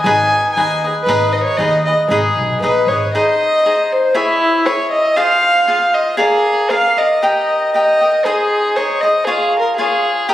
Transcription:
0.01 0.38 G#1 loud
0.01 0.51 G#5 loud
0.06 0.57 D#4 medium
0.06 0.56 G#4 medium
0.06 0.56 B4 medium
0.06 0.58 D#5 medium
0.53 0.90 D#2 medium
0.53 0.83 D#4 medium
0.53 0.83 G#4 medium
0.53 0.91 G#5 medium
0.57 0.83 B4 medium
0.57 0.83 D#5 medium
0.84 1.07 G#4 soft
0.84 1.07 B4 soft
0.84 1.08 D#5 soft
1.04 1.40 G#1 medium
1.04 1.34 B4 medium
1.08 1.58 D#4 medium
1.08 1.60 G#4 medium
1.08 1.59 B4 medium
1.08 1.60 D#5 medium
1.33 1.43 D#5 medium
1.44 1.58 C#5 medium
1.57 1.92 D#2 loud
1.57 1.85 D#4 medium
1.57 1.86 G#4 medium
1.57 1.86 B4 medium
1.57 1.84 D#5 medium
1.57 1.85 D#5 medium
1.85 2.10 G#4 soft
1.85 2.10 B4 soft
1.85 2.08 D#5 medium
1.85 2.10 D#5 soft
2.08 2.26 G#1 medium
2.08 2.61 D#4 medium
2.08 2.58 G#4 medium
2.08 2.63 G#4 medium
2.08 2.62 B4 medium
2.08 2.62 D#5 medium
2.36 2.58 B1 medium
2.60 2.85 A#1 medium
2.60 2.89 D#4 medium
2.60 2.89 G#4 medium
2.60 2.90 B4 medium
2.60 2.89 B4 medium
2.60 2.89 D#5 medium
2.86 3.09 G#1 medium
2.86 3.13 C#5 medium
2.86 3.14 D#5 soft
2.92 3.14 G#4 soft
2.92 3.14 B4 soft
3.14 3.65 D#4 medium
3.14 3.65 G#4 medium
3.14 3.65 C5 medium
3.14 3.94 D#5 medium
3.14 3.65 D#5 medium
3.66 4.14 D#4 medium
3.66 4.14 G#4 medium
3.66 4.15 C5 medium
3.66 4.15 D#5 medium
3.93 4.19 C5 medium
4.14 4.65 E4 medium
4.14 4.67 E4 loud
4.14 4.66 G#4 medium
4.14 4.66 C#5 medium
4.14 4.66 E5 medium
4.66 5.16 E4 medium
4.66 5.16 G#4 medium
4.66 4.91 C#5 medium
4.66 5.17 C#5 medium
4.66 5.17 E5 medium
4.91 5.18 D#5 medium
5.17 5.67 F4 medium
5.17 5.66 G#4 medium
5.17 5.68 C5 medium
5.17 5.96 F5 loud
5.17 5.68 F5 medium
5.68 6.17 F4 medium
5.68 6.16 G#4 medium
5.68 6.18 C5 medium
5.68 6.17 F5 medium
5.94 6.19 D#5 medium
6.17 6.69 G#4 medium
6.17 6.72 G#4 medium
6.17 6.69 A#4 medium
6.17 6.70 D5 medium
6.17 6.70 F5 medium
6.70 6.97 G#4 medium
6.70 6.97 A#4 soft
6.70 6.96 D5 medium
6.70 6.99 F5 loud
6.70 6.96 F5 medium
6.97 7.22 A#4 soft
6.97 7.22 D5 soft
6.97 7.73 D#5 medium
6.97 7.22 F5 soft
7.22 7.73 G4 medium
7.22 7.74 A#4 medium
7.22 7.74 D#5 medium
7.22 7.74 G5 medium
7.74 8.01 G4 medium
7.74 8.01 A#4 soft
7.74 8.27 D#5 medium
7.74 8.00 D#5 medium
7.74 8.00 G5 medium
8.01 8.26 A#4 soft
8.01 8.25 D#5 soft
8.01 8.25 G5 soft
8.25 8.75 D#4 medium
8.25 8.78 G#4 medium
8.25 8.75 G#4 medium
8.25 8.76 C5 medium
8.25 8.77 D#5 medium
8.76 9.03 D#4 medium
8.76 9.03 G#4 medium
8.76 9.02 C5 medium
8.76 9.03 C#5 medium
8.76 9.01 D#5 medium
9.01 9.27 G#4 soft
9.01 9.27 C5 soft
9.01 9.26 D#5 medium
9.01 9.27 D#5 medium
9.25 9.77 F4 medium
9.25 9.59 G#4 medium
9.25 9.78 G#4 medium
9.25 9.78 C#5 medium
9.25 9.78 F5 medium
9.59 9.76 A#4 medium
9.77 10.28 F4 medium
9.77 10.30 G#4 medium
9.77 10.29 G#4 medium
9.77 10.29 C#5 medium
9.77 10.29 F5 medium
10.29 10.34 G4 medium
10.29 10.34 A#4 medium
10.29 10.34 D#5 medium
10.29 10.34 G5 medium

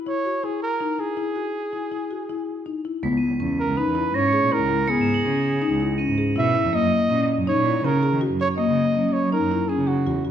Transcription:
0.07 0.18 E4 medium
0.07 0.46 C#5 medium
0.25 0.37 F#4 medium
0.43 0.67 E4 medium
0.43 0.62 G#4 medium
0.62 1.01 A#4 medium
0.81 0.92 D#4 medium
0.98 1.10 E4 medium
0.98 2.67 G#4 medium
1.17 1.29 E4 medium
1.36 1.59 F#4 soft
1.73 1.85 E4 medium
1.92 2.03 E4 medium
2.11 2.22 F#4 medium
2.29 2.53 E4 medium
2.66 2.78 D#4 medium
2.85 2.97 E4 soft
3.03 3.11 C#2 medium
3.03 3.26 B3 medium
3.03 3.58 B6 soft
3.13 3.28 C#2 medium
3.17 3.69 D#7 soft
3.40 3.56 E2 medium
3.40 3.63 C#4 medium
3.59 3.79 A#4 medium
3.68 3.76 C#2 medium
3.77 3.89 D#4 medium
3.77 4.17 B4 medium
3.86 4.09 E2 medium
3.95 4.07 E4 medium
4.14 4.30 G#2 medium
4.14 4.26 C#4 medium
4.14 4.54 C#5 medium
4.14 4.69 A#6 medium
4.28 4.80 C#7 soft
4.33 4.45 G#4 medium
4.42 4.57 A#2 medium
4.52 4.63 E4 medium
4.52 4.91 A#4 medium
4.61 4.76 C#2 medium
4.69 4.81 E4 medium
4.88 5.12 B3 medium
4.88 6.00 G#4 medium
4.88 5.42 C#7 medium
4.98 5.21 G#2 medium
4.98 5.54 E7 soft
5.14 5.65 F#7 soft
5.26 5.41 C#3 medium
5.26 5.49 C#4 medium
5.53 5.68 C#3 medium
5.62 5.74 D#4 medium
5.71 5.87 C#2 medium
5.80 5.92 E4 medium
5.98 6.11 C#4 medium
5.98 6.53 D#7 soft
6.08 6.24 G#2 medium
6.18 6.30 G#4 medium
6.36 6.59 B2 medium
6.36 6.48 E4 medium
6.36 6.76 E5 medium
6.55 6.67 E4 medium
6.65 6.72 E2 medium
6.73 6.81 F#2 loud
6.73 6.96 A#3 medium
6.73 7.30 D#5 loud
6.82 6.98 F#2 medium
7.09 7.25 A#2 medium
7.09 7.33 C#4 medium
7.37 7.45 F#2 medium
7.47 7.59 D#4 medium
7.47 7.86 C#5 medium
7.56 7.79 A#2 medium
7.65 7.77 E4 medium
7.83 7.99 C#3 medium
7.83 7.96 C#4 medium
7.83 8.22 A#4 medium
8.03 8.14 G#4 medium
8.12 8.27 D#3 medium
8.21 8.33 F#4 medium
8.30 8.46 F#2 medium
8.40 8.51 F#4 medium
8.40 8.49 C#5 medium
8.58 8.81 A#3 medium
8.58 9.14 D#5 medium
8.67 8.90 C#3 medium
8.95 9.11 F#3 medium
8.95 9.19 C#4 medium
9.13 9.31 C#5 medium
9.23 9.38 F#3 medium
9.32 9.44 D#4 medium
9.32 9.70 A#4 medium
9.41 9.56 F#2 medium
9.51 9.63 E4 medium
9.69 9.81 C#4 medium
9.69 9.89 G#4 medium
9.78 9.93 C#3 medium
9.87 10.24 F#4 medium
9.87 9.99 G#4 medium
10.06 10.29 E2 medium
10.06 10.18 F#4 medium
10.25 10.30 F#4 medium

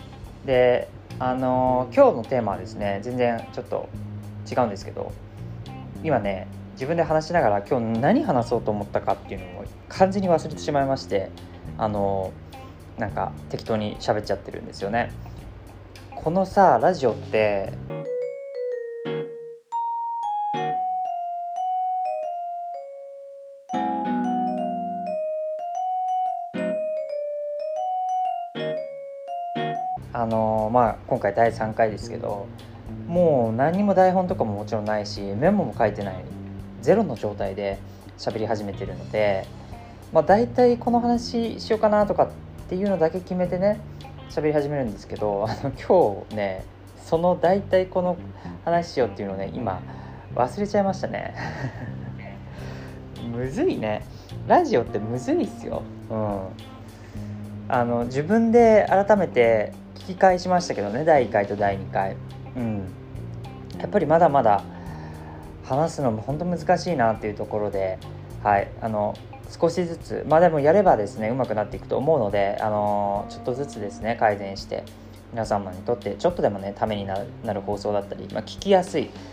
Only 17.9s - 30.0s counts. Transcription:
17.90 18.00 D#3 medium
17.90 18.00 A#3 medium
17.90 18.01 C#4 medium
17.90 18.01 F#4 medium
17.90 18.02 C#5 medium
18.05 18.22 B4 medium
18.22 18.55 C#5 medium
18.55 18.71 B4 medium
18.72 19.50 A#4 medium
19.05 19.20 D#3 medium
19.05 19.20 A#3 medium
19.05 19.20 C#4 medium
19.05 19.20 F#4 medium
19.72 20.23 A#5 loud
20.23 20.53 G#5 loud
20.54 20.69 D#3 medium
20.54 20.69 A#3 medium
20.54 20.69 C#4 medium
20.54 20.69 F#4 medium
20.54 21.02 F#5 loud
21.05 21.56 F5 loud
21.56 22.07 F#5 medium
22.05 22.13 D#5 medium
22.23 22.73 F5 medium
22.74 23.52 C#5 medium
23.69 24.02 A2 medium
23.69 23.73 F#5 medium
23.74 24.02 G3 medium
23.74 24.02 C4 medium
23.74 24.02 E4 medium
23.74 24.19 G#5 loud
24.05 25.11 G#2 medium
24.05 25.11 F#3 medium
24.05 25.12 B3 medium
24.05 25.12 D#4 medium
24.24 24.45 F#5 loud
24.47 24.55 D#5 medium
24.58 25.07 F5 loud
25.07 25.52 D#5 loud
25.59 25.74 F5 medium
25.75 26.07 F#5 medium
26.08 26.22 F#5 medium
26.26 26.40 F5 medium
26.54 26.69 A2 medium
26.54 26.69 F#3 medium
26.54 26.70 C4 medium
26.54 26.70 D#4 medium
26.58 26.98 D#5 medium
26.97 27.05 C#5 medium
27.09 27.58 D5 medium
27.60 27.74 D#5 medium
27.76 28.08 F#5 medium
28.09 28.22 F#5 medium
28.25 28.39 F5 loud
28.55 28.70 D#3 medium
28.55 28.70 A#3 medium
28.55 28.70 C#4 medium
28.55 28.71 F#4 medium
28.59 28.74 D#5 medium
28.77 29.25 C#5 medium
29.28 29.58 F5 medium
29.56 29.70 D#3 medium
29.56 29.70 A#3 medium
29.56 29.70 C#4 medium
29.56 29.71 F#4 medium
29.56 29.72 F5 medium
29.75 29.97 F#5 medium

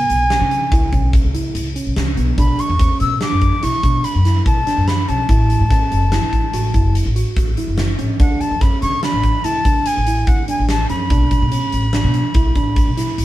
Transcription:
0.00 0.22 B3 medium
0.00 1.10 G#5 medium
0.10 0.35 B1 medium
0.10 closed hi-hat soft
0.30 0.64 C#4 medium
0.30 snare medium
0.30 closed hi-hat medium
0.41 0.58 C#3 medium
0.51 closed hi-hat medium
0.72 0.89 C#2 medium
0.72 0.89 E4 medium
0.72 kick loud
0.72 closed hi-hat medium
0.93 1.18 B1 medium
0.93 1.26 C#4 medium
0.93 kick medium
0.93 closed hi-hat soft
1.13 kick medium
1.13 closed hi-hat medium
1.24 1.41 C#2 medium
1.34 1.68 E4 medium
1.34 closed hi-hat medium
1.55 1.72 C#2 medium
1.55 closed hi-hat medium
1.76 2.09 C#4 medium
1.76 closed hi-hat medium
1.86 1.95 B1 medium
1.96 2.15 C#2 medium
1.96 snare medium
1.96 closed hi-hat medium
2.17 2.36 B1 medium
2.17 2.34 B3 medium
2.17 closed hi-hat soft
2.38 2.55 B1 medium
2.38 2.72 D4 medium
2.38 2.62 B5 medium
2.38 kick loud
2.38 closed hi-hat medium
2.59 3.01 C#6 medium
2.59 closed hi-hat medium
2.70 2.86 E2 medium
2.79 3.13 C#4 medium
2.79 kick loud
2.79 closed hi-hat medium
3.00 3.17 B2 medium
3.00 3.20 E6 medium
3.00 closed hi-hat medium
3.21 3.55 D4 medium
3.21 3.65 D6 medium
3.21 snare medium
3.21 closed hi-hat medium
3.32 3.49 F#2 medium
3.41 kick medium
3.41 closed hi-hat medium
3.63 3.71 B1 medium
3.63 3.80 E4 medium
3.63 4.06 C#6 medium
3.63 closed hi-hat medium
3.83 4.00 B2 medium
3.83 4.17 D4 medium
3.83 kick medium
3.83 closed hi-hat medium
4.04 4.46 B5 medium
4.04 closed hi-hat medium
4.15 4.40 F#2 medium
4.25 4.59 E4 medium
4.25 snare soft
4.25 closed hi-hat soft
4.46 4.63 B2 medium
4.46 4.89 A5 medium
4.46 kick medium
4.46 closed hi-hat medium
4.67 5.00 D4 medium
4.67 snare soft
4.67 closed hi-hat medium
4.77 5.02 F#2 medium
4.88 5.10 B5 medium
4.88 snare medium
4.88 closed hi-hat medium
5.08 5.25 B1 medium
5.08 5.25 C#4 medium
5.08 6.95 A5 medium
5.08 closed hi-hat medium
5.29 5.54 A1 medium
5.29 5.63 E4 medium
5.29 kick medium
5.29 closed hi-hat medium
5.50 closed hi-hat medium
5.61 5.77 A2 medium
5.71 6.04 C#4 medium
5.71 kick loud
5.71 snare soft
5.71 closed hi-hat medium
5.92 6.16 F#1 medium
5.92 closed hi-hat medium
6.12 6.46 E4 medium
6.12 snare loud
6.12 closed hi-hat medium
6.23 6.39 A2 medium
6.33 kick medium
6.33 closed hi-hat medium
6.53 6.70 A1 medium
6.53 6.71 F#4 medium
6.53 closed hi-hat medium
6.74 6.99 F#1 medium
6.74 7.08 E4 medium
6.74 kick medium
6.74 closed hi-hat medium
6.95 closed hi-hat medium
7.06 7.22 A1 medium
7.16 7.49 F#4 medium
7.16 closed hi-hat medium
7.36 7.53 A1 medium
7.36 kick medium
7.36 closed hi-hat medium
7.57 7.91 E4 medium
7.57 closed hi-hat medium
7.68 7.93 F#1 medium
7.78 snare loud
7.78 closed hi-hat medium
7.99 8.07 A1 medium
7.99 8.16 C#4 medium
7.99 closed hi-hat medium
8.20 8.36 D2 medium
8.20 8.53 D4 medium
8.20 8.42 F#5 medium
8.20 kick medium
8.20 closed hi-hat medium
8.41 8.63 A5 medium
8.41 closed hi-hat medium
8.51 8.68 F#2 medium
8.61 8.95 C#4 medium
8.61 8.81 B5 medium
8.61 kick loud
8.61 snare soft
8.61 closed hi-hat medium
8.82 8.99 D3 medium
8.82 9.01 C#6 loud
8.82 closed hi-hat medium
9.03 9.37 D4 medium
9.03 9.46 B5 medium
9.03 snare medium
9.03 closed hi-hat medium
9.14 9.30 A1 medium
9.23 kick medium
9.23 closed hi-hat medium
9.44 9.53 D2 medium
9.44 9.61 E4 medium
9.44 9.88 A5 medium
9.44 closed hi-hat medium
9.65 9.82 D3 medium
9.65 9.99 D4 medium
9.65 kick medium
9.65 closed hi-hat medium
9.86 10.29 G#5 medium
9.86 closed hi-hat medium
9.97 10.22 A1 medium
10.07 10.41 E4 medium
10.07 closed hi-hat medium
10.27 10.44 D3 medium
10.27 10.48 F#5 medium
10.27 kick loud
10.27 closed hi-hat medium
10.48 10.82 D4 medium
10.48 10.68 G#5 medium
10.48 closed hi-hat medium
10.59 10.84 A1 medium
10.69 10.89 A5 medium
10.69 snare medium
10.69 closed hi-hat medium
10.90 11.07 F#2 medium
10.90 11.07 C#4 medium
10.90 13.25 B5 medium
10.90 closed hi-hat medium
11.10 11.35 B1 medium
11.10 11.44 D4 medium
11.10 kick loud
11.10 closed hi-hat medium
11.31 kick medium
11.31 closed hi-hat medium
11.42 11.59 B2 medium
11.52 11.86 C#4 medium
11.52 closed hi-hat medium
11.72 11.98 A1 medium
11.72 closed hi-hat medium
11.93 12.27 D4 medium
11.93 snare medium
11.93 closed hi-hat medium
12.04 12.21 B2 medium
12.14 closed hi-hat medium
12.34 12.52 B1 medium
12.34 12.52 E4 medium
12.34 kick loud
12.34 closed hi-hat medium
12.55 12.81 A1 medium
12.55 12.90 D4 medium
12.55 kick medium
12.55 closed hi-hat medium
12.76 kick medium
12.76 closed hi-hat medium
12.87 13.04 B1 medium
12.97 13.25 E4 medium
12.97 snare soft
12.97 closed hi-hat medium
13.18 13.25 B1 medium
13.18 closed hi-hat medium

